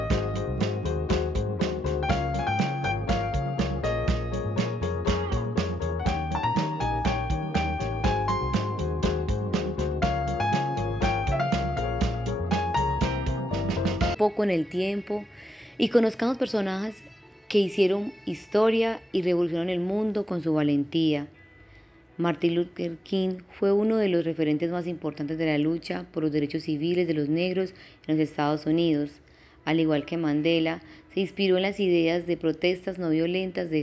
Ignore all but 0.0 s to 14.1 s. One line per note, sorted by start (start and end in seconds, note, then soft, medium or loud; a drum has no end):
0.00 2.05 D#3 medium
0.00 1.30 D#5 medium
0.10 0.40 G#1 loud
0.10 0.81 G#2 medium
0.10 2.07 G#3 medium
0.10 2.07 C4 medium
0.10 2.07 F#4 medium
0.10 0.26 F#4 loud
0.10 0.26 G#4 loud
0.10 0.26 C5 loud
0.10 kick loud
0.10 snare loud
0.10 closed hi-hat medium
0.34 0.51 F#4 medium
0.34 0.51 G#4 medium
0.34 0.52 C5 medium
0.34 closed hi-hat medium
0.34 muted conga soft
0.34 high conga medium
0.47 0.57 C2 loud
0.58 0.80 G#2 loud
0.58 0.76 F#4 medium
0.58 0.76 G#4 medium
0.58 0.76 C5 medium
0.58 snare loud
0.58 closed hi-hat medium
0.58 muted conga soft
0.58 high conga medium
0.83 1.04 D#2 loud
0.83 1.00 F#4 medium
0.83 1.01 G#4 medium
0.83 1.01 C5 loud
0.83 closed hi-hat medium
0.83 muted conga soft
0.83 high conga medium
0.83 low conga medium
0.96 low conga medium
1.08 1.30 D#2 medium
1.08 1.25 F#4 loud
1.08 1.25 G#4 loud
1.08 1.26 C5 loud
1.08 kick medium
1.08 snare loud
1.08 closed hi-hat loud
1.08 muted conga soft
1.34 1.59 G#2 medium
1.34 1.51 F#4 medium
1.34 1.51 G#4 medium
1.34 1.51 C5 medium
1.34 kick medium
1.34 closed hi-hat medium
1.34 muted conga soft
1.34 high conga soft
1.47 high conga medium
1.59 1.79 D#2 medium
1.59 1.75 F#4 medium
1.59 1.75 G#4 medium
1.59 1.75 C5 loud
1.59 snare loud
1.59 closed hi-hat medium
1.71 high conga medium
1.84 2.04 D2 loud
1.84 2.00 F#4 medium
1.84 2.00 G#4 medium
1.84 2.00 C5 loud
1.84 snare soft
1.84 closed hi-hat medium
1.84 muted conga soft
1.84 low conga medium
2.03 2.09 G5 medium
2.07 2.39 C#2 loud
2.07 2.79 C#3 medium
2.07 6.02 F3 medium
2.07 3.80 A#3 medium
2.07 8.00 C#4 medium
2.07 2.25 F4 loud
2.07 6.02 G#4 medium
2.07 2.25 A#4 medium
2.07 2.25 C#5 loud
2.07 2.41 F5 loud
2.07 kick loud
2.07 snare loud
2.07 closed hi-hat loud
2.33 2.49 F4 medium
2.33 2.50 A#4 medium
2.33 2.50 C#5 medium
2.33 closed hi-hat medium
2.33 muted conga soft
2.33 high conga medium
2.39 2.46 G#5 medium
2.47 2.57 G#2 medium
2.47 2.81 G5 loud
2.57 2.86 C#3 loud
2.57 2.74 F4 medium
2.57 2.74 A#4 medium
2.57 2.74 C#5 medium
2.57 snare loud
2.57 closed hi-hat medium
2.57 muted conga soft
2.57 high conga medium
2.82 3.04 G#1 loud
2.82 2.99 F4 medium
2.82 2.99 A#4 medium
2.82 2.99 C#5 medium
2.82 2.90 G5 loud
2.82 closed hi-hat medium
2.82 high conga medium
2.82 low conga medium
2.96 low conga medium
3.07 3.29 G#1 medium
3.07 3.24 F4 loud
3.07 3.24 A#4 medium
3.07 3.24 C#5 loud
3.07 3.79 F5 medium
3.07 kick medium
3.07 snare loud
3.07 closed hi-hat loud
3.07 muted conga soft
3.32 3.53 C#3 loud
3.32 3.49 F4 medium
3.32 3.49 A#4 medium
3.32 3.49 C#5 medium
3.32 kick medium
3.32 closed hi-hat medium
3.32 muted conga soft
3.32 high conga soft
3.46 high conga medium
3.57 3.78 C#2 medium
3.57 3.74 F4 medium
3.57 3.74 A#4 medium
3.57 3.74 C#5 medium
3.57 snare loud
3.57 closed hi-hat medium
3.70 high conga medium
3.82 4.03 A#1 loud
3.82 4.54 A#2 medium
3.82 8.01 A#3 medium
3.82 4.22 G#4 medium
3.82 4.23 A#4 medium
3.82 4.23 C#5 medium
3.82 5.28 D#5 medium
3.82 snare soft
3.82 closed hi-hat medium
3.82 muted conga soft
3.82 low conga medium
4.08 4.38 A#1 loud
4.08 kick loud
4.08 snare loud
4.08 closed hi-hat medium
4.31 4.48 G#4 medium
4.31 4.48 A#4 medium
4.31 4.48 C#5 medium
4.31 closed hi-hat medium
4.31 muted conga soft
4.31 high conga medium
4.45 4.55 G#2 medium
4.56 4.77 A#2 loud
4.56 4.72 G#4 medium
4.56 4.73 A#4 medium
4.56 4.73 C#5 loud
4.56 snare loud
4.56 closed hi-hat medium
4.56 muted conga soft
4.56 high conga medium
4.81 5.01 F2 medium
4.81 4.98 G#4 medium
4.81 4.98 A#4 medium
4.81 4.98 C#5 loud
4.81 closed hi-hat medium
4.81 high conga medium
4.81 low conga medium
4.94 low conga medium
5.05 5.27 F2 medium
5.05 5.43 F3 loud
5.05 5.43 C#4 medium
5.05 5.22 G#4 loud
5.05 5.43 G#4 loud
5.05 5.22 A#4 loud
5.05 5.22 C#5 loud
5.05 kick medium
5.05 snare loud
5.05 closed hi-hat loud
5.30 5.52 A#2 medium
5.30 5.47 G#4 medium
5.30 5.47 A#4 medium
5.30 5.47 C#5 medium
5.30 kick medium
5.30 closed hi-hat medium
5.30 high conga soft
5.45 high conga medium
5.55 5.77 F2 medium
5.55 5.72 G#4 medium
5.55 5.72 A#4 medium
5.55 5.72 C#5 loud
5.55 snare loud
5.55 closed hi-hat medium
5.69 high conga medium
5.80 6.01 E2 medium
5.80 5.96 G#4 medium
5.80 5.96 A#4 medium
5.80 5.97 C#5 loud
5.80 closed hi-hat medium
5.80 muted conga soft
5.80 low conga medium
5.99 6.06 F#5 medium
6.05 6.36 D#2 loud
6.05 6.76 D#3 medium
6.05 9.99 D#3 medium
6.05 6.21 D#4 loud
6.05 6.21 G4 medium
6.05 8.02 G4 medium
6.05 6.22 C#5 loud
6.05 6.35 G5 medium
6.05 kick loud
6.05 snare loud
6.05 closed hi-hat loud
6.30 6.46 D#4 medium
6.30 6.47 G4 medium
6.30 6.47 C#5 medium
6.30 closed hi-hat medium
6.30 muted conga soft
6.30 high conga medium
6.35 6.43 A5 medium
6.43 6.53 A#2 medium
6.43 6.82 A#5 loud
6.55 6.76 D#3 loud
6.55 6.71 D#4 medium
6.55 6.72 G4 medium
6.55 6.72 C#5 medium
6.55 snare loud
6.55 closed hi-hat medium
6.55 muted conga soft
6.55 high conga medium
6.80 7.01 A#1 medium
6.80 6.96 D#4 medium
6.80 6.97 G4 medium
6.80 6.96 D#5 medium
6.80 7.04 G#5 medium
6.80 closed hi-hat medium
6.80 muted conga soft
6.80 high conga medium
6.80 low conga medium
6.92 low conga medium
7.05 7.25 A#1 loud
7.05 7.21 D#4 loud
7.05 7.21 G4 medium
7.05 7.21 C#5 loud
7.05 7.53 G5 medium
7.05 kick medium
7.05 snare loud
7.05 closed hi-hat loud
7.30 7.50 D#3 loud
7.30 7.46 D#4 medium
7.30 7.47 G4 medium
7.30 7.47 C#5 medium
7.30 kick medium
7.30 closed hi-hat medium
7.30 muted conga soft
7.30 high conga soft
7.43 high conga medium
7.54 7.75 D#2 medium
7.54 7.71 D#4 medium
7.54 7.71 G4 medium
7.54 7.71 C#5 medium
7.54 8.01 G5 medium
7.54 snare loud
7.54 closed hi-hat medium
7.54 muted conga soft
7.65 high conga medium
7.79 8.00 A1 medium
7.79 7.95 D#4 medium
7.79 7.95 G4 medium
7.79 7.95 C#5 medium
7.79 snare soft
7.79 closed hi-hat medium
7.79 muted conga soft
7.79 low conga medium
8.03 8.34 G#1 loud
8.03 8.75 G#2 medium
8.03 10.02 G#3 medium
8.03 10.02 C4 medium
8.03 8.20 F#4 loud
8.03 10.02 F#4 medium
8.03 8.20 G#4 medium
8.03 8.20 C5 loud
8.03 8.30 G#5 medium
8.03 kick loud
8.03 snare loud
8.03 closed hi-hat loud
8.28 8.45 F#4 medium
8.28 8.45 G#4 medium
8.28 8.45 C5 medium
8.28 8.75 C6 loud
8.28 closed hi-hat medium
8.28 muted conga soft
8.28 high conga medium
8.41 8.52 C2 medium
8.53 8.74 G#2 loud
8.53 8.69 F#4 medium
8.53 8.70 G#4 medium
8.53 8.70 C5 medium
8.53 snare loud
8.53 closed hi-hat medium
8.53 muted conga soft
8.53 high conga medium
8.78 8.99 D#2 loud
8.78 8.94 F#4 medium
8.78 8.95 G#4 medium
8.78 8.95 C5 medium
8.78 closed hi-hat medium
8.78 high conga medium
8.78 low conga medium
8.90 low conga medium
9.03 9.24 D#2 loud
9.03 9.19 F#4 loud
9.03 9.20 G#4 loud
9.03 9.19 C5 loud
9.03 kick medium
9.03 snare loud
9.03 closed hi-hat medium
9.28 9.53 G#2 loud
9.28 9.44 F#4 medium
9.28 9.44 G#4 medium
9.28 9.45 C5 medium
9.28 kick medium
9.28 closed hi-hat medium
9.28 high conga soft
9.41 high conga medium
9.52 9.73 D#2 medium
9.52 9.69 F#4 medium
9.52 9.69 G#4 medium
9.52 9.69 C5 medium
9.52 snare loud
9.52 closed hi-hat medium
9.65 high conga medium
9.77 9.98 D2 medium
9.77 9.94 F#4 medium
9.77 9.94 G#4 medium
9.77 9.94 C5 loud
9.77 snare soft
9.77 closed hi-hat medium
9.77 muted conga soft
9.77 low conga medium
10.02 10.33 C#2 loud
10.02 10.74 C#3 medium
10.02 12.99 F3 medium
10.02 11.74 A#3 medium
10.02 12.99 C#4 medium
10.02 10.19 F4 loud
10.02 12.99 G#4 medium
10.02 10.19 A#4 medium
10.02 10.19 C#5 loud
10.02 10.37 F5 loud
10.02 kick loud
10.02 snare loud
10.02 closed hi-hat medium
10.26 10.43 F4 medium
10.26 10.43 A#4 medium
10.26 10.44 C#5 medium
10.26 closed hi-hat medium
10.26 high conga medium
10.40 10.50 G#2 loud
10.40 11.04 G#5 loud
10.52 10.72 C#3 loud
10.52 10.68 F4 medium
10.52 10.68 A#4 medium
10.52 10.69 C#5 medium
10.52 snare loud
10.52 closed hi-hat medium
10.52 muted conga soft
10.52 high conga medium
10.75 10.97 G#1 loud
10.75 10.92 F4 medium
10.75 10.93 A#4 medium
10.75 10.93 C#5 medium
10.75 closed hi-hat medium
10.75 muted conga soft
10.75 high conga medium
10.75 low conga medium
10.89 low conga medium
11.00 11.22 G#1 loud
11.00 11.17 F4 loud
11.00 11.18 A#4 loud
11.00 11.18 C#5 loud
11.00 11.34 G5 medium
11.00 kick medium
11.00 snare loud
11.00 closed hi-hat medium
11.00 muted conga soft
11.27 11.47 C#3 loud
11.27 11.43 F4 medium
11.27 11.43 A#4 medium
11.27 11.43 C#5 medium
11.27 kick medium
11.27 closed hi-hat medium
11.27 high conga soft
11.32 11.39 E5 medium
11.39 11.75 F5 loud
11.39 high conga medium
11.52 11.72 C#2 medium
11.52 11.68 F4 medium
11.52 11.68 A#4 medium
11.52 11.68 C#5 medium
11.52 snare loud
11.52 closed hi-hat medium
11.63 high conga medium
11.76 11.97 A#1 loud
11.76 12.48 A#2 medium
11.76 13.98 A#3 medium
11.76 12.17 G#4 medium
11.76 12.17 A#4 medium
11.76 11.83 C5 medium
11.76 12.23 F5 medium
11.76 closed hi-hat medium
11.76 muted conga soft
11.76 low conga medium
11.84 12.20 C#5 medium
12.01 12.32 A#1 loud
12.01 kick loud
12.01 snare loud
12.01 closed hi-hat loud
12.01 muted conga soft
12.26 12.43 G#4 medium
12.26 12.43 A#4 medium
12.26 12.43 C#5 medium
12.26 closed hi-hat medium
12.26 high conga medium
12.39 12.69 F2 medium
12.51 12.68 G#4 medium
12.51 12.68 A#4 medium
12.51 12.68 C#5 medium
12.51 12.75 G#5 medium
12.51 snare loud
12.51 closed hi-hat medium
12.51 muted conga soft
12.51 high conga medium
12.74 12.96 C#2 loud
12.74 12.93 G#4 medium
12.74 12.93 A#4 medium
12.74 12.93 C#5 medium
12.74 13.71 A#5 loud
12.74 closed hi-hat medium
12.74 muted conga soft
12.74 high conga medium
12.74 low conga medium
12.88 low conga medium
13.01 13.21 C2 loud
13.01 13.73 C3 medium
13.01 13.37 E3 medium
13.01 14.00 E3 medium
13.01 13.37 C4 loud
13.01 14.00 C4 medium
13.01 13.17 E4 loud
13.01 13.37 G4 loud
13.01 14.00 G4 medium
13.01 13.18 A#4 medium
13.01 13.18 C5 loud
13.01 kick medium
13.01 snare loud
13.01 closed hi-hat medium
13.26 13.46 C3 medium
13.26 13.42 E4 medium
13.26 13.42 A#4 medium
13.26 13.43 C5 medium
13.26 kick medium
13.26 closed hi-hat medium
13.26 muted conga soft
13.26 high conga soft
13.38 high conga medium
13.50 13.71 G1 medium
13.50 13.67 E4 medium
13.50 13.67 A#4 medium
13.50 13.67 D5 medium
13.50 snare medium
13.50 muted conga soft
13.64 high conga medium
13.69 snare medium
13.76 13.96 F#1 medium
13.76 13.92 E4 medium
13.76 13.92 A#4 medium
13.76 13.92 C5 loud
13.76 low conga medium
13.85 snare loud
14.00 14.15 F1 loud
14.00 14.15 D#3 medium
14.00 14.15 A3 medium
14.00 14.15 C4 medium
14.00 14.15 F4 medium
14.00 14.15 F4 loud
14.00 14.15 A4 medium
14.00 14.15 C5 medium
14.00 14.15 D#5 loud
14.00 14.15 F5 medium
14.00 kick loud
14.00 snare loud
14.00 crash loud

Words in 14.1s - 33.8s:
poco en el tiempo y conozcamos personajes que hicieron historia y revolucionaron el mundo con su valentía. Martin Luther King fue uno de los referentes más importantes de la lucha por los derechos civiles de los negros en los Estados Unidos. Al igual que Mandela, se inspiró en las ideas de protestas no violentas de